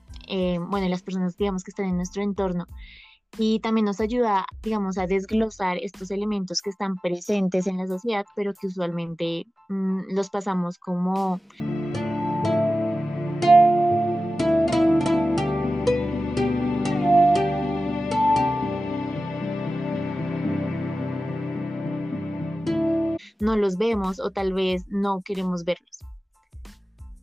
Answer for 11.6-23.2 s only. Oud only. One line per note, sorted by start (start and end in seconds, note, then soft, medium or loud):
11.95 12.44 D4 medium
12.45 13.42 E4 medium
13.42 14.39 F4 loud
14.39 14.67 E4 loud
14.68 14.71 F4 medium
14.72 15.00 E4 loud
15.01 15.04 D4 medium
15.06 15.37 E4 loud
15.38 15.84 G4 loud
15.87 16.33 B4 medium
16.37 16.85 G4 loud
16.85 17.35 F4 loud
17.35 18.11 G4 loud
18.11 18.36 A4 medium
18.36 21.52 G4 medium
22.67 23.18 E4 medium